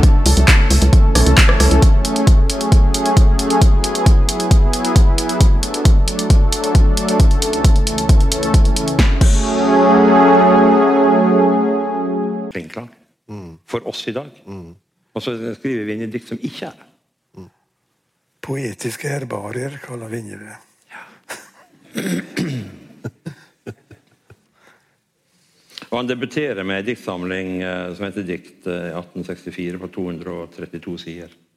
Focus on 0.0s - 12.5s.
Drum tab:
CC |----------------|----------------|----------------|----------------|
HH |x-oxx-oxx-oxx-ox|x-xxx-xxx-xxx-xx|x-xxx-xxx-xxx-xx|x-xxx-xxx-xxx-xx|
CP |----x-------x---|----------------|----------------|----------------|
SD |----------r--rr-|----------------|----------------|----------------|
BD |o---o---o---o---|o---o---o---o---|o---o---o---o---|o---o---o---o---|

CC |----------------|--x-------------|----------------|
HH |xxxxxxxxxxxxxxxx|----------------|----------------|
CP |----------------|----------------|----------------|
SD |----------------|o---------------|----------------|
BD |o---o---o---o---|o-o-------------|----------------|